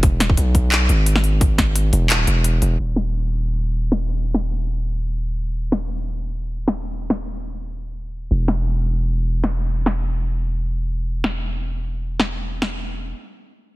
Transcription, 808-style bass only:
X:1
M:4/4
L:1/8
Q:"Swing 16ths" 1/4=174
K:Fblyd
V:1 name="808-style bass" clef=bass
=E,,,2 =B,,,3 ^G,,,3- | ^G,,,3 =E,,,2 E,,,2 E,,, | z8 | z8 |
z8 | z8 | F,,,8- | F,,,8- |
F,,,8- | F,,,4 z4 |]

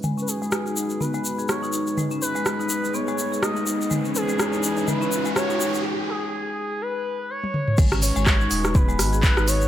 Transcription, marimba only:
X:1
M:4/4
L:1/16
Q:"Swing 16ths" 1/4=124
K:G#m
V:1 name="Marimba"
G, C z G, z D D z B, G, z G z D D z | G, C z G, z D D z B, G, z G z D D z | G, C z G, z D D z G, C z G, z D D z | z16 |
G, C z G, z D D z B, G, z G z D D z |]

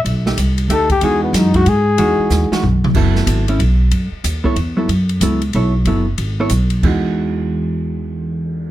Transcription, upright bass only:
X:1
M:3/4
L:1/8
Q:"Swing" 1/4=186
K:E
V:1 name="Upright bass" clef=bass
B,,,2 =C,,2 =D,,2 | E,,2 F,,2 G,,2 | E,, z D,, z B,,,2 | F,,,2 G,,,2 B,,,2 |
F,, z D,,2 E,,2 | F,,2 C,,2 B,,,2 | F,,,2 G,,,2 B,,,2 | E,,6- |
E,,6 |]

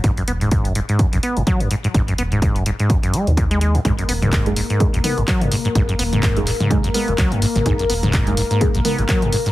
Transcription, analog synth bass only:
X:1
M:4/4
L:1/16
Q:"Swing 16ths" 1/4=126
K:G#m
V:1 name="Analog synth bass" clef=bass
G,,, z D,,,4 z3 B,,, z G,,, z4 | G,,, z D,,,4 z4 z D,,4 z | G,,, z D,,,4 z3 B,,, z G,,, z4 | G,,, z D,,,4 z4 z D,,, C,, G,,, z G,,, |
G,,, z D,,,4 z3 B,,, z G,,, z4 |]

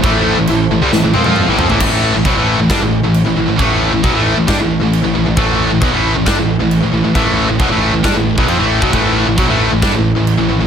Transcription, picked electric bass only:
X:1
M:4/4
L:1/16
Q:1/4=135
K:Am
V:1 name="Picked electric bass" clef=bass
A,,,3 A,,, A,,,2 A,,, C,, A,,, A,,, F,, F,,2 A,,, F,, A,,, | A,,,3 A,,, B,,, A,,,2 A,,, G,, A,,,2 A,,,2 A,,, A,,, A,,, | A,,,3 A,,, B,,, A,,,2 A,,, G,, A,,,2 A,,,2 A,,, A,,, A,,, | A,,,3 A,,, B,,, A,,,2 A,,, G,, A,,,2 A,,,2 A,,, A,,, A,,, |
A,,,3 A,,, B,,, A,,,2 A,,, G,, A,,,2 B,,, F,, A,,,2 B,,, | A,,,3 A,,, B,,, A,,,2 A,,, G,, A,,,2 A,,,2 A,,, A,,, A,,, |]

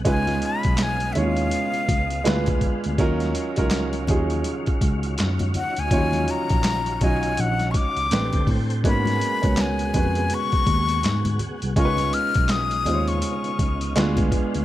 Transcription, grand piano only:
X:1
M:4/4
L:1/16
Q:"Swing 16ths" 1/4=82
K:D#m
V:1 name="Grand piano"
[G,CDEB]4- [G,CDEB] z [G,CD=E^Ec]6 [_A,B,=D=E=FB]3 z | [F,CDEA]2 z [F,CDEA]2 z [E,F,CDEG]6 z4 | [E,F,CDEc]4- [E,F,CDEc] z [F,CDEd]6 [=A,=C=D=GB]3 z | [G,A,B,CF]2 z [G,B,CFc]2 z [G,B,CFB]6 z4 |
[G,CDEAB]4- [G,CDEAB] z [G,CDE^Bc]6 [_A,=B,=D=F=B]3 z |]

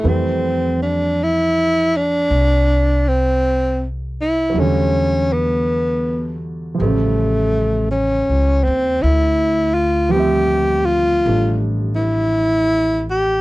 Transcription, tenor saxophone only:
X:1
M:4/4
L:1/16
Q:"Swing" 1/4=54
K:F
V:1 name="Tenor saxophone"
C2 D2 E2 D4 C3 z E2 | _D2 =B,4 z2 A,4 ^C2 ^B,2 | E2 F2 G2 F3 z E4 G2 |]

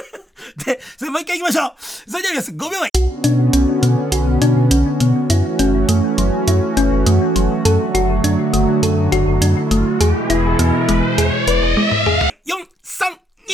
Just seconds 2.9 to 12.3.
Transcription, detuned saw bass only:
X:1
M:4/4
L:1/16
Q:1/4=102
K:Bdor
V:1 name="Detuned saw bass" clef=bass
B,,, z B,,2 B,,, z B,, z B,,,2 B,, B,, B,,, z B,, z | F,, z F,,,2 F,, z F,,, z F,, z F,,, F,,, F,, z F,,, z | F,, z F,,,2 F,, z F,,, z F,,2 F,,, F,,, F,, z F,,, z | E,, z E,,,2 E,, z E,,, z E,, z E,,, E,,, z4 |]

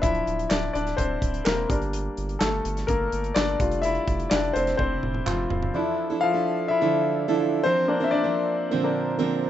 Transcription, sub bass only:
X:1
M:4/4
L:1/8
Q:1/4=126
K:Dm
V:1 name="Sub bass" clef=bass
D,,, D,,, D,,, D,,, D,,, D,,, E,,, G,,,- | G,,, G,,, G,,, G,,, G,,, G,,, G,,, F,,,- | F,,, F,,, F,,, F,,, F,,, F,,, F,,, _D,,, | z8 |
z8 |]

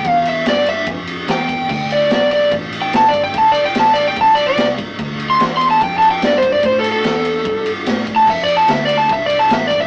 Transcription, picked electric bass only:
X:1
M:4/4
L:1/8
Q:1/4=146
K:Ddor
V:1 name="Picked electric bass" clef=bass
E,,2 G,,2 F,,2 E,,2 | D,,2 B,,,2 A,,,2 G,,,2 | F,,,2 A,,,2 B,,,2 C,, z | D,,2 E,,2 F,,2 G,,2 |
A,,2 E,,2 G,,2 A,,2 | F,,2 D,,2 C,,2 A,,,2 |]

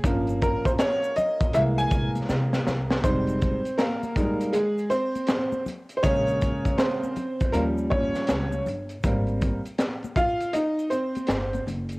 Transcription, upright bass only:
X:1
M:4/4
L:1/16
Q:"Swing 16ths" 1/4=80
K:Fm
V:1 name="Upright bass" clef=bass
G,,,3 z4 z C,,2 C,,2 C,2 C,,2 | F,,,3 z12 z | B,,,3 z4 z E,,4 D,,2 G,,,2 | A,,,3 z8 z G,,,2 _G,,,2 |]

